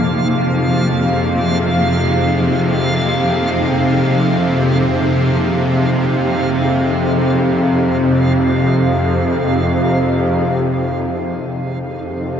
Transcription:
Already playing: F2 C3 F3 A#3 D#4 G#4 F5
10.93 F2 C3 F3

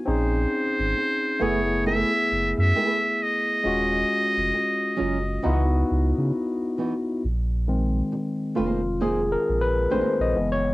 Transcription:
0.05 A#1 C4 C#4 D#4 G#4 C5
0.79 G#1
0.96 muted nylon-string guitar stroke
1.40 F#1 A3 B3 E4 G#4 B4 C#5
1.85 A3 E4 G#4 B4 E5
2.31 F#1
2.58 F#2 E5
2.75 A3 E4 G#4 B4
3.22 D#5
3.64 D#1 G#3 C#4 F4 F#4
4.37 F1
4.53 muted nylon-string guitar stroke
4.96 F#1 F#3 C#4 F4 G#4
5.42 C#2 E3 B3 D#4 E4 F4 F#4
5.53 F#4
5.91 C#2
6.18 C#3
6.78 E3 B3 D#4 F#4
7.24 A#1
7.68 D#3 G#3 C4
8.12 muted nylon-string guitar stroke
8.55 F1 A#3 D#4 F4 G#4 C5
9.00 A#3 D#4 G#4 C5
9.32 A#4
9.49 A#1
9.61 B4
9.90 A#1 D#3 G#3 A#3 C4 D#4 G#4 C5
10.20 A#1 D#5
10.36 F#1 E3 G#3 B3
10.52 C#5

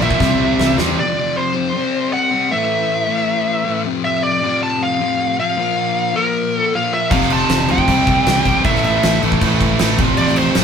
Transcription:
Already playing: A#2 F3 A#3 F4 C5
0.00 A#1 F3 A#3 E5, crash
0.04 A#2
0.11 kick
0.19 C2 C3 G3 C4 G4 D5, kick, snare
0.58 C2, snare
0.77 E2 C3 G3 C4, snare
0.96 F2 C3 F3 C4 G4 D5
1.01 F3
1.37 C5
1.53 F2 C3 F3
1.73 C3 G3 C4 D5
2.13 F#5
2.31 G3 C4
2.35 C3
2.50 A2 E3 A3 E4 B4 E5
3.07 E3 A3
3.11 A2
3.65 A2 E3 A3
3.84 F2 A2 C3 F3 C4 G4
3.89 F3
4.05 E5
4.23 D5
4.42 F2 C3 F3
4.63 A5
4.83 F5
5.00 F2 C3 F3
5.40 F5
5.56 A#2 F3 A#3 F4 C5
6.14 F3 A#3 A#4
6.18 A#2
6.59 A4
6.72 A#2 F3 F5
6.76 A#3
6.94 E5
7.10 F1 F2 C3 F3 C4 G4 F5, kick, crash
7.21 snare
7.30 A5, crash
7.49 F1, snare, crash
7.68 D2 F2 C3 F3 G5, crash
7.78 kick
7.87 C2 C3 G3 C4 D5, kick, crash
7.92 C4
8.07 kick, crash
8.27 C2, snare, crash
8.45 B1 C3 G3 C4, kick, crash
8.65 A1 A2 E3 A3 E4 B4 E5, kick, crash
8.75 snare
8.84 E5, crash
9.03 A1, snare, crash
9.22 A1 A2 E3 A3, crash
9.32 kick
9.41 A1 A2 E3 A3, kick, crash
9.61 kick, crash
9.79 A1 A2 E3, snare, crash
9.83 A3
9.99 A1 F2 C3 F3 C4 G4, kick, crash
10.17 A1 D5, crash
10.27 snare
10.36 C5, crash
10.55 A1 F2, snare, crash
10.59 C3 F3

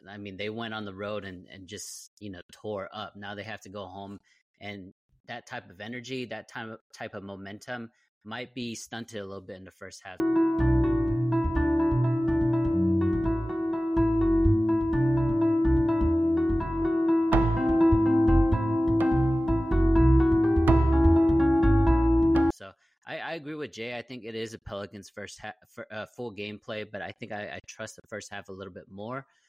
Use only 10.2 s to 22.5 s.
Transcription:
Already playing: D4 E4 F#4
10.35 E4
10.59 B1 D4
10.83 A1 F#4
11.08 B2
11.32 E4
11.44 E2
11.55 D2 D4
11.79 E4
11.91 B2
12.04 E4
12.28 D2 D4
12.41 B2
12.53 E4
12.65 F#2
13.01 F#4
13.13 A1
13.24 A1 E4
13.49 F#4
13.73 E4
13.96 A1 E4
14.20 F#1 F#4
14.45 A2
14.68 E4
14.81 D2
14.93 C2 D4
15.17 E4
15.29 A2
15.41 E4
15.64 C2 D4
15.77 A2
15.88 E4
16.01 E2
16.37 F#4
16.49 F#1
16.60 F#1 E4
16.85 F#4
17.08 E4
17.32 A1 E4, frame drum
17.56 C4
17.69 E2
17.80 E4, frame drum
17.92 A2
18.06 C4
18.27 F#1 C4
18.52 A2 E4, frame drum
18.87 A1
19.00 C4, frame drum
19.11 C2
19.48 A1 E4, frame drum
19.71 F#1 F#4
19.95 C2 E4
20.20 F#4, frame drum
20.32 A2
20.44 G4
20.56 E2
20.68 C#2 E4, frame drum
20.92 C#4
21.04 E2
21.16 E4, frame drum
21.29 C#2
21.39 C#4
21.63 G#1 C#4
21.86 A#1 E4, frame drum
22.22 C#2
22.35 C#4, frame drum
22.46 E2

